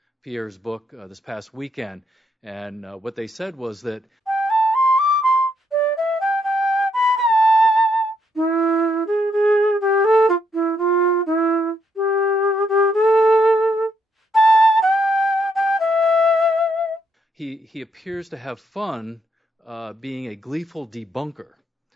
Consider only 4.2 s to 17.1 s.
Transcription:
X:1
M:6/8
L:1/8
Q:3/8=83
K:Am
V:1 name="Quena"
g a c' d' c' z | d e g g2 b | a4 z E- | E2 ^G G2 =G |
A F E F2 E- | E z G3 G | A4 z2 | a2 g3 g |
e4- e z |]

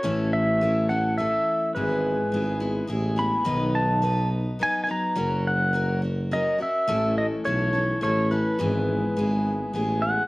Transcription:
X:1
M:3/4
L:1/16
Q:1/4=105
K:Alyd
V:1 name="Pedal steel guitar"
c2 e4 f2 e4 | B8 z2 b2- | b2 a4 z2 g3/2 g/2 ^a2- | ^a2 f4 z2 d2 e2- |
e2 d2 c4 c2 B2- | B8 z2 f2 |]
V:2 name="Steel-string acoustic guitar"
[A,,E,A,CEA]4 [A,CEA]2 [A,CEA]2 [A,CEA]4 | [G,,E,G,B,EG]4 [G,B,EG]2 [G,B,EG]2 [G,B,EG]2 [G,B,EG]2 | [B,,D,F,B,DB]4 [F,B,DB]4 [F,B,DB]2 [F,B,DB]2 | [F,CF^A]4 [F,CFA]2 [CFA]2 [F,CFA]2 [CFA]2 |
[A,,E,A,CEA]4 [A,CEA]2 [A,CEA]2 [A,CEA]2 [A,CEA]2 | [G,,E,G,B,EG]4 [G,B,EG]4 [G,B,EG]4 |]
V:3 name="Tuba" clef=bass
A,,,12 | G,,,4 G,,,4 A,,,4 | B,,,8- B,,,2 z2 | F,,,12 |
A,,,4 B,,,4 A,,,4 | G,,,4 G,,,4 A,,,4 |]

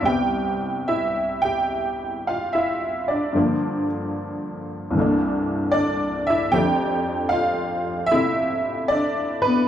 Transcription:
X:1
M:4/4
L:1/8
Q:"Swing" 1/4=75
K:C
V:1 name="Honky-tonk piano"
[Gg]2 [Ee] [Gg]2 [Ff] [Ee] [Dd]- | [Dd] z4 z [Dd] [Ee] | [Gg]2 [Ff]2 [Ee]2 [Dd] [B,B] |]
V:2 name="Honky-tonk piano" clef=bass
[C,,C,G,B,]8 | [G,,D,F,_B,]4 [C,,G,,E,A,B,D]4 | [F,,F,A,D]4 [C,A,E]4 |]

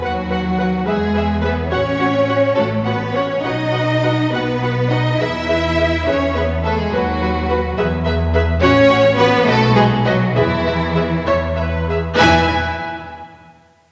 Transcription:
X:1
M:6/8
L:1/16
Q:3/8=69
K:E
V:1 name="Violin section"
f2 f2 f2 e2 e2 e2 | f2 f2 f2 f2 f2 f2 | f2 f2 f2 f2 f2 f2 | e2 e2 e2 e2 e2 e2 |
B2 B2 B2 e2 e2 e2 | f2 f2 f2 d2 d2 d2 | e2 e2 e2 e2 e2 e2 | g2 z8 z2 |]
V:2 name="Viola section"
B2 B2 B2 [GB]2 [GB]2 [GB]2 | [Fc]2 [Fc]2 [Fc]2 [Fc]2 [Fc]2 [Fc]2 | [FB]2 [FB]2 [FB]2 [FB]2 [FB]2 [FB]2 | [GB]2 [GB]2 [GB]2 [GB]2 [GB]2 [GB]2 |
[FB]2 [FB]2 [FB]2 [GB]2 [GB]2 [GB]2 | [Fc]2 [Fc]2 [Fc]2 [FB]2 [FB]2 [FB]2 | [GB]2 [GB]2 [GB]2 c2 B2 G2 | [EB]2 z8 z2 |]
V:3 name="Violin section"
F6 G4 B2 | c6 A2 B2 c2 | d6 B4 d2 | e6 c2 B2 A G |
F6 z6 | c4 B2 A2 G2 F2 | E6 z6 | e2 z8 z2 |]
V:4 name="Cello section"
F,6 G,4 B,2 | C6 A,2 B,2 C2 | D6 B,4 D2 | E6 C2 B,2 A, G, |
F,6 z6 | C4 B,2 A,2 G,2 F,2 | E,6 z6 | E,2 z8 z2 |]
V:5 name="Double bass section" clef=bass
D,,6 E,,6 | A,,,6 A,,,6 | B,,,6 B,,,6 | E,,6 E,,6 |
D,,6 E,,6 | A,,,6 B,,,6 | E,,6 E,,6 | E,,2 z8 z2 |]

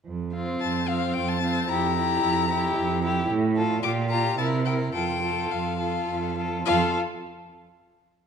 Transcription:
X:1
M:3/4
L:1/16
Q:1/4=109
K:F
V:1 name="Violin"
z4 a2 f2 g a3 | b8- b2 z2 | z4 d'2 b2 a2 g2 | g4 f6 z2 |
f2 z8 z2 |]
V:2 name="Violin"
z2 F4 F4 F2 | G2 G4 G4 G2 | z2 A2 G2 G2 B2 B2 | A2 A4 A4 A2 |
A2 z8 z2 |]
V:3 name="Viola"
z2 C4 C4 C2 | E2 E4 E4 E2 | z2 F2 F2 F2 E2 E2 | F2 F4 F4 F2 |
F2 z8 z2 |]
V:4 name="Cello" clef=bass
F,,4 F,,4 F,,4 | F,,4 F,,4 F,,4 | A,,4 B,,4 C,4 | F,,4 F,,4 F,,4 |
F,,2 z8 z2 |]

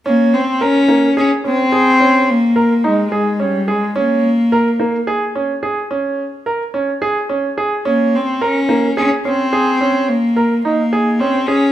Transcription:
X:1
M:7/4
L:1/8
Q:1/4=108
K:Bbdor
V:1 name="Grand piano"
D2 B B, A D A D2 B E A D A | D2 B B, A D A D2 B D A D A | D2 B B, A D A D2 B E A D A |]
V:2 name="Cello"
B, C D2 D C3 B,2 A,2 G, A, | B,4 z8 z2 | B, C D2 D C3 B,2 B,2 C D |]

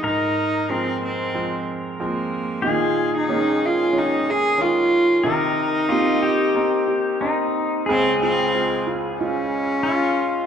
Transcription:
X:1
M:4/4
L:1/16
Q:1/4=92
K:Dblyd
V:1 name="Pedal steel guitar"
B16 | A16 | B4 F2 G6 E4 | A12 F4 |]
V:2 name="Cello"
E4 C2 C4 z2 B,4 | F3 E3 F2 E2 A2 F4 | E12 z4 | C2 C4 z2 D8 |]
V:3 name="Felt piano"
z16 | E,4 [B,DA]4 D2 A6 | E,4 [B,CG]4 C2 G6 | A,2 [A,CF]4 F2 [A,F]8 |]
V:4 name="Grand piano" clef=bass
A,,4 [F,A,C]4 [F,A,C]4 [F,A,C]4 | B,,4 [E,A,D]4 [E,A,D]4 [E,A,D]4 | C,4 [B,CE]4 [B,CE]4 [B,CE]4 | [D,,D,]4 [A,Fc]12 |]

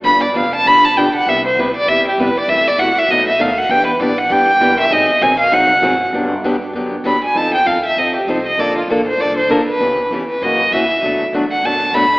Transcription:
X:1
M:4/4
L:1/16
Q:"Swing" 1/4=197
K:G
V:1 name="Violin"
b2 d2 =f2 a2 b2 a2 g2 ^f2 | e2 c2 B2 d2 e2 G2 B2 d2 | e2 d2 f2 e2 ^d2 e2 =f2 ^f2 | g2 B2 d2 f2 g6 e2 |
_e4 _a2 =f2 _g6- g z | z12 b2 _a2 | a2 g2 =f2 e2 _e2 G2 c2 e2 | d2 =F2 A2 c2 d2 c2 _B2 =B2- |
B4 z2 B2 _e4 =e4- | e2 z4 f2 a4 b4 |]
V:2 name="Steel-string acoustic guitar"
[D,=F,B,DG]2 z2 [D,F,B,DG]2 z2 [D,F,B,DG]2 z2 [D,F,B,DG]2 z2 | [C,G,B,EG]2 z2 [C,G,B,EG]2 z2 [C,G,B,EG]2 z2 [C,G,B,EG]2 z2 | [C,E,A,EF]2 z2 [C,E,A,EF]2 z2 [B,,F,A,^DF]2 z2 [B,,F,A,DF]2 z2 | [E,B,DG]2 z2 [E,B,DG]2 z2 [E,B,DG]2 z2 [E,B,DG]2 z2 |
[_E,_G,C_E_A]2 z2 [E,G,CEA]2 z2 [E,G,CEA]2 z2 [E,G,CEA]2 z2 | [D,F,B,DG]2 z2 [D,F,B,DG]2 z2 [D,F,B,DG]2 z2 [D,F,B,DG]2 z2 | [=F,C_EA]2 z2 [F,CEA]2 z2 [F,CEA]2 z2 [F,CEA]2 z2 | [D,=F,_B,DA]2 z2 [D,F,B,DA]2 z2 [D,F,B,DA]2 z2 [D,F,B,DA]2 z2 |
[^C,E,B,^CG]2 z2 [C,E,B,CG]2 z2 [C,E,^A,CF]2 z2 [C,E,A,CF]2 z2 | [B,,F,A,DF]2 z2 [B,,F,A,DF]2 z2 [B,,F,A,DF]2 z2 [B,,F,A,DF]2 z2 |]
V:3 name="Upright bass" clef=bass
G,,,4 =F,,,4 A,,,4 B,,,4 | C,,4 D,,4 E,,4 =F,,4 | F,,2 z2 E,,2 z2 B,,,4 ^D,,4 | E,,4 A,,,4 G,,,4 F,,,4 |
_A,,,2 z2 _B,,,4 C,,4 A,,,4 | G,,,4 G,,4 F,,4 D,,4 | =F,,4 _E,,4 D,,4 C,,4 | _B,,,4 A,,,4 C,,4 D,,4 |
^C,,4 E,,4 F,,4 _E,,4 | D,,4 E,,4 F,,4 A,,4 |]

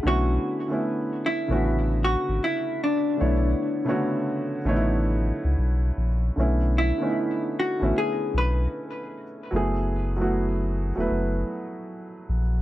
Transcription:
X:1
M:4/4
L:1/16
Q:"Swing 16ths" 1/4=76
K:Bdor
V:1 name="Hollow-body jazz guitar"
F4 z2 E4 F2 E2 D2- | D12 z4 | z2 E4 F2 G2 B4 z2 | z16 |]
V:2 name="Upright piano"
[D,A,B,CE]3 [D,A,B,CE]4 [C,D,A,B,CF]6- [C,D,A,B,CF] z2 | [D,A,B,Ec]3 [C,D,A,B,Fc]4 [D,A,B,^DEc]6- [=D,A,B,^DEc] z2 | [D,A,B,CE]3 [D,A,B,C^DE]4 [=D,A,B,CE]6- [D,A,B,CE] z2 | [F,A,B,EG]3 [F,A,B,EF]4 [F,A,B,EB]6- [F,A,B,EB] z2 |]
V:3 name="Sub bass" clef=bass
B,,,2 z4 z A,,,4 G,,, z4 | B,,,2 z4 z A,,,4 C,, B,,,2 ^A,,,2 | B,,,3 z4 A,,, z2 B,,,2 z4 | F,,,6- F,,, E,,, F,,,2 z4 ^A,,,2 |]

